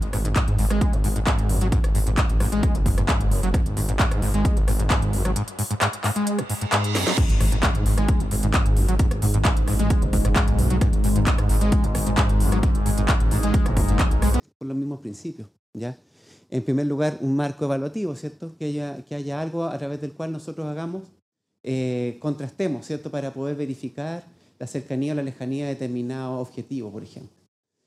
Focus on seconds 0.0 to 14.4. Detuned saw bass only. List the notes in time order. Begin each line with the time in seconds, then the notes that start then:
0.02 G#1
0.13 G#1
0.25 G#1
0.48 G#2
0.59 G#1
0.70 G#1
0.93 G#1
1.04 G#1
1.16 G#1
1.39 G#1
1.49 G#1
1.61 G#1
1.84 G#1
1.95 G#1
2.07 G#1
2.29 A1
2.40 A1
2.52 A1
2.75 F#1
2.86 F#1
2.98 F#1
3.20 F#1
3.31 F#1
3.43 F#1
3.66 G#1
3.77 G#1
3.88 G#1
4.11 G#2
4.22 G#1
4.34 G#1
4.57 G#1
4.68 G#1
4.79 G#1
5.02 G#1
5.13 G#1
5.25 G#1
7.29 G#1
7.40 G#1
7.52 G#1
7.75 G#2
7.86 G#1
7.98 G#1
8.20 G#1
8.31 G#1
8.43 G#1
8.66 G#1
8.77 G#1
8.88 G#1
9.11 G#1
9.22 G#1
9.34 G#1
9.57 A1
9.68 A1
9.79 A1
10.02 F#1
10.13 F#1
10.25 F#1
10.48 B1
10.59 B1
10.70 B1
10.93 G#1
11.04 G#1
11.16 G#1
11.39 G#2
11.50 G#1
11.61 G#1
11.84 G#1
11.95 G#1
12.07 G#1
12.29 G#1
12.40 G#1
12.52 G#1
12.75 G#1
12.86 G#1
12.98 G#1
13.20 A1
13.31 A1
13.43 A1
13.66 F#1
13.77 F#1
13.89 F#1
14.11 B1
14.22 B1
14.34 B1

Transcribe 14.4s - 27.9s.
por los mismos principios. ¿ya? En primer lugar, un marco evaluativo, ¿cierto? Que haya, que haya algo a través del cual nosotros hagamos, eh, contrastemos, ¿cierto? Para poder verificar la cercanía o la lejanía de determinado objetivo, por ejemplo.